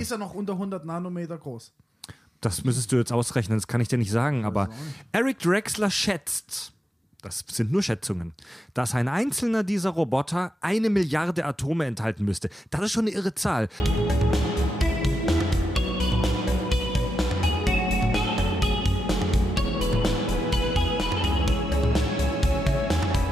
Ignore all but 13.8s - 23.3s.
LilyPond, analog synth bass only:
\new Staff \with { instrumentName = "Analog synth bass" } { \clef bass \time 4/4 \key cis \minor \tempo 4 = 126 r8 cis,16 cis,16 cis,16 r16 cis,16 r16 cis,16 r16 cis16 r16 e,16 r16 e,,16 r16 | b,,16 r16 b,,16 b,,16 b,,16 r16 b,,16 r16 b,,16 r16 b,16 r16 b,,16 r16 dis,16 r16 | fis,,16 r16 fis,,16 fis,,16 fis,,16 r16 fis,,16 r16 fis,,16 r16 fis,16 r16 fis,,16 r16 a,,16 r16 | e,,16 r16 e,,16 e,,16 e,,16 r16 e,,16 r16 e,,16 r16 e,16 r16 e,,16 r16 cis,8~ |
cis,16 r16 cis,16 cis,16 cis,16 r16 cis,16 r16 cis,16 r16 cis16 r16 e,16 r16 e,,16 r16 | }